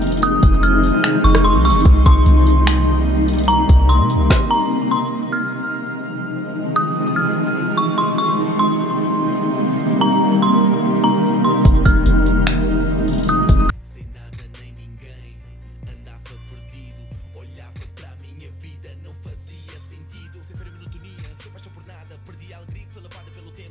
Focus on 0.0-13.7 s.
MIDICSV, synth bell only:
0, 0, Header, 1, 2, 480
1, 0, Start_track
1, 0, Key_signature, -4, "minor"
1, 0, Tempo, 408163
1, 261, Time_signature, 4, 2, 24, 8
1, 16112, End_track
2, 0, Start_track
2, 0, Title_t, "Synth bell"
2, 0, Program_c, 0, 98
2, 270, Note_on_c, 0, 87, 113
2, 717, Note_off_c, 0, 87, 0
2, 742, Note_on_c, 0, 89, 88
2, 1418, Note_off_c, 0, 89, 0
2, 1462, Note_on_c, 0, 85, 84
2, 1690, Note_off_c, 0, 85, 0
2, 1699, Note_on_c, 0, 84, 84
2, 1928, Note_off_c, 0, 84, 0
2, 1941, Note_on_c, 0, 85, 89
2, 2169, Note_off_c, 0, 85, 0
2, 2423, Note_on_c, 0, 84, 83
2, 3575, Note_off_c, 0, 84, 0
2, 4092, Note_on_c, 0, 82, 105
2, 4547, Note_off_c, 0, 82, 0
2, 4576, Note_on_c, 0, 84, 82
2, 5255, Note_off_c, 0, 84, 0
2, 5299, Note_on_c, 0, 82, 79
2, 5751, Note_off_c, 0, 82, 0
2, 5779, Note_on_c, 0, 84, 66
2, 6008, Note_off_c, 0, 84, 0
2, 6262, Note_on_c, 0, 89, 75
2, 7415, Note_off_c, 0, 89, 0
2, 7951, Note_on_c, 0, 87, 111
2, 8398, Note_off_c, 0, 87, 0
2, 8422, Note_on_c, 0, 89, 89
2, 9099, Note_off_c, 0, 89, 0
2, 9143, Note_on_c, 0, 85, 83
2, 9370, Note_off_c, 0, 85, 0
2, 9382, Note_on_c, 0, 84, 86
2, 9610, Note_off_c, 0, 84, 0
2, 9623, Note_on_c, 0, 85, 91
2, 9850, Note_off_c, 0, 85, 0
2, 10106, Note_on_c, 0, 84, 87
2, 11257, Note_off_c, 0, 84, 0
2, 11775, Note_on_c, 0, 82, 107
2, 12229, Note_off_c, 0, 82, 0
2, 12259, Note_on_c, 0, 84, 84
2, 12937, Note_off_c, 0, 84, 0
2, 12980, Note_on_c, 0, 82, 86
2, 13432, Note_off_c, 0, 82, 0
2, 13459, Note_on_c, 0, 84, 69
2, 13688, Note_off_c, 0, 84, 0
2, 13941, Note_on_c, 0, 89, 77
2, 15094, Note_off_c, 0, 89, 0
2, 15629, Note_on_c, 0, 87, 112
2, 16077, Note_off_c, 0, 87, 0
2, 16112, End_track
0, 0, End_of_file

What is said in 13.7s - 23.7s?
Sem nada nem ninguém, andava perdido. Olhava para a minha vida, não fazia sentido. Sem ver a monotonia, sem paixão por nada. Perdi a alegria que foi lavada pelo tempo.